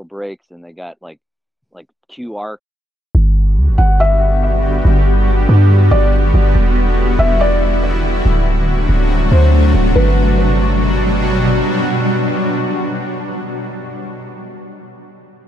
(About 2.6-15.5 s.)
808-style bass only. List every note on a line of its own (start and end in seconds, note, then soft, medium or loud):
3.15 3.59 G1 loud
3.57 3.70 D2 loud
3.68 3.78 G1 medium
3.79 4.81 G1 loud
4.85 5.46 G1 loud
5.49 5.90 G2 loud
5.91 6.32 G1 loud
6.34 6.54 G1 loud
6.55 7.16 E1 loud
7.19 8.21 E1 loud
8.25 8.87 D1 loud
8.89 9.30 D1 loud
9.32 9.73 D2 loud
9.74 9.95 D1 loud
9.96 11.62 G1 loud